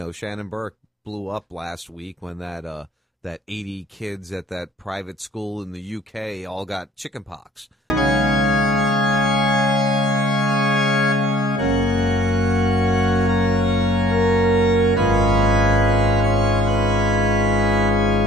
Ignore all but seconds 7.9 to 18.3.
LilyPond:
<<
  \new Staff \with { instrumentName = "Pipe organ" } { \time 4/4 \key fis \major \tempo 4 = 71 <gis' cis'' eis''>2.~ <gis' cis'' eis''>8 r8 | fis'2 ais'4 ais'4 | b'4. cis''8 b'4. r8 | }
  \new Staff \with { instrumentName = "Pipe organ" } { \clef bass \time 4/4 \key fis \major <cis gis cis'>1 | <fis,, fis, ais cis'>1 | <gis,, gis, gis cis' eis'>1 | }
>>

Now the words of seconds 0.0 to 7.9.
know, Shannon Burke blew up last week when that, uh, that 80 kids at that private school in the UK all got chicken pox.